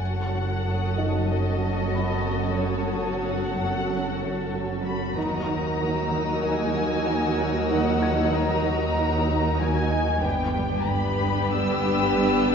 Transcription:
0.00 synth drone F#1, double bass section F#1, cello section F#2, viola section F#3 C#4, violin section F#4 A4 F#5 A5
0.32 cello section F#3
0.65 cello section F#2, violin section D#6
0.97 cello section F#2, felt piano D#4 D#5
1.29 cello section F#3, violin section D#5
1.61 cello section F#2
1.94 cello section F#2, felt piano B5
2.26 cello section F#3
2.59 cello section F#2, violin section C#5
2.92 cello section F#3
3.25 cello section F#2, violin section F#5
3.56 cello section F#2
3.78 violin section E6
3.89 cello section F#3
4.21 cello section F#2
4.53 cello section F#2
4.85 cello section F#3, violin section B5
5.16 cello section D#2 D#3, synth drone D#2, double bass section D#2, viola section F#3 D#4, violin section F#4 A#4 A#5 D#6 A#6
5.48 cello section D#4
5.80 cello section D#3, violin section E6
6.12 cello section D#3
6.45 cello section D#4, violin section G#5
6.77 cello section D#3
7.08 cello section D#3
7.40 cello section D#4
7.71 cello section D#3, violin section F#5
8.02 cello section D#4, felt piano G#6
8.33 cello section D#3, violin section A#5
8.65 cello section D#3
8.98 cello section D#4
9.29 cello section D#3
9.61 cello section D#3, violin section G#5
9.93 cello section D#4
10.23 double bass section G1, synth drone G1, cello section G2, viola section B3 D4, violin section G4 B4 G5
10.57 cello section G3
10.88 cello section G2, violin section B5
11.21 cello section G2
11.52 cello section G3, violin section E6
11.85 cello section G2
12.17 cello section G2
12.49 cello section G3

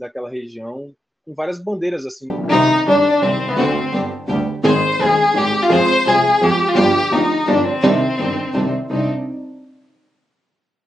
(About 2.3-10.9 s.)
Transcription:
2.34 grand piano A1, double bass A#1
2.44 grand piano A#1
2.48 grand piano B1 D#3, double bass C2, string section C4 D#4, violin D#4
2.52 grand piano C2 C3 G3 C4 G4, string section G4
2.86 double bass G1, grand piano G1 G2 D#3 G3 C4 G4, string section C4 D#4 G4, violin D4
3.21 grand piano C2 C3 D#3 G3 C4 G4, double bass C2, string section C4 D#4 G4, violin C4
3.40 double bass C2
3.45 grand piano B1 C2, violin B3
3.52 grand piano C#2 D3
3.57 grand piano D2 A3 C4 F#4, double bass D2, string section C4 D4 F#4, violin C4
3.92 grand piano G1 G2 D3 G3 B3 G4, double bass G1, string section B3 D4 G4
4.27 grand piano D2 D3 G3 B3 G4, double bass D2, string section B3 D4 G4
4.63 double bass G#1, grand piano G#1 G#2 D#3 G#3 C4 G#4, string section C4 D#4 G#4, violin C5
4.99 grand piano D#1 D#2 D#3 G#3 C4 G#4, double bass D#2, string section C4 D#4 G#4, violin G#4
5.34 grand piano G#1 G#2 D#3 G#3 C4 G#4, double bass G#1, string section C4 D#4 G#4, violin G4
5.63 violin F4
5.69 grand piano F2 F3 G#3 C4 G#4, double bass F2, string section C4 F4 G#4, violin C5
6.05 double bass C2, grand piano C2 C3 F3 G#3 C4 G#4, string section C4 F4 G#4, violin G#4
6.40 grand piano F2 F3 G#3 C4 G#4, double bass F2, string section C4 F4 G#4, violin G4
6.69 violin F4
6.76 double bass G1, grand piano G1 G2 F3 B3 D4 G4, string section B3 F4 G4, violin G4
7.11 double bass D2, grand piano D2 D3 F3 B3 D4 G4, string section B3 F4 G4, violin D#4
7.47 double bass G1, grand piano G1 G2 F3 B3 D4 G4, string section B3 F4 G4, violin D4
7.65 violin C4
7.83 double bass C2, grand piano C2 C3 D#3 C4 D4 G4, string section C4 D4 D#4
8.18 double bass G1, grand piano G1 G2 D#3 C4 D4 G4, string section C4 D4 D#4
8.54 double bass C2, grand piano C2 C3 D#3 C4 D4 G4, string section C4 D4 D#4
8.90 double bass C2, grand piano C2 C4 D4 D#4, string section C4 D4 D#4

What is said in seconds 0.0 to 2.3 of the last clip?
daquela região com várias bandeiras assim